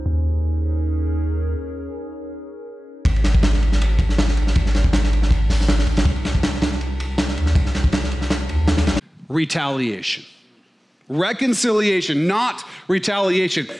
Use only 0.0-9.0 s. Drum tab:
RD |----------------|----------------|xxx-x-x-x-x-x-x-|x-x-x-x-x---x-xx|
HH |----------------|----------------|----------------|----------o-----|
SD |----------------|----------------|--o-oo-o---ooo-o|-oo-oo-o--oooo-o|
BD |----------------|----------------|o--o------o-----|o--o----o-------|

RD |xxx-x-x-x-x-x-x-|x-x-x-x-x-x-xxxx|
HH |----------------|----------------|
SD |--o-oooo----oo-o|-oo-oo-oo---oooo|
BD |o--o------------|o--o------------|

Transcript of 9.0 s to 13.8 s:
retaliation. Reconciliation, not retaliation.